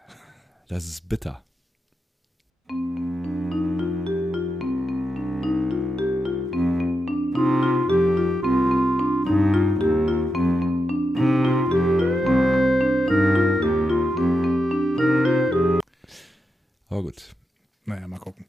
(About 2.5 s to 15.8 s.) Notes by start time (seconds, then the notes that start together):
2.70 F2 C4
2.97 C4
3.24 D4
3.52 D#4
3.79 F4
4.07 G4
4.34 F4
4.61 C2 C4
4.89 C4
5.16 D4
5.43 D#4
5.71 F4
5.99 G4
6.26 F4
6.53 F2 C4
6.80 C4
7.08 D4
7.35 C3 D#4 F4
7.63 F4
7.89 F2 G4
8.17 F4
8.42 C2 C4 F4
8.71 C4
8.99 D4
9.25 G2 D#4
9.54 F4
9.81 D#2 G4
10.08 F4
10.35 F2 C4
10.62 C4
10.89 D4
11.16 C3 D#4
11.45 F4
11.71 F2 G4
11.99 F4 C5
12.25 C2 C4
12.54 C4
12.81 D4
13.07 G2 D#4 A#4
13.35 F4
13.61 D#2 G4
13.90 F4
14.16 F2 C4 G4
14.44 C4
14.71 D4
14.98 C3 D#4 A#4
15.25 F4 C5
15.52 F2 G4 G#4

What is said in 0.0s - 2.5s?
Das ist bitter.